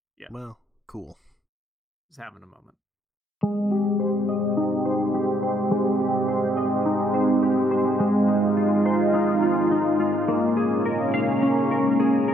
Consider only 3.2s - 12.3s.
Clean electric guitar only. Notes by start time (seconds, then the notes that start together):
3.43 G#3
3.71 G4
4.00 C5
4.29 D#5
4.57 D#4
4.85 C5
5.14 G4
5.43 C5
5.71 G#3
6.00 G4
6.28 C5
6.57 D#5
6.86 D#4
7.14 C5
7.43 G4
7.71 C5
8.00 G#3
8.28 D#4
8.57 F4
8.86 C5
9.14 D#4
9.42 F4
9.71 D#4
10.00 F4
10.28 A#3
10.57 G#4
10.85 A#4
11.14 F5
11.43 C#4
11.71 A#4
12.00 G#4
12.28 A#4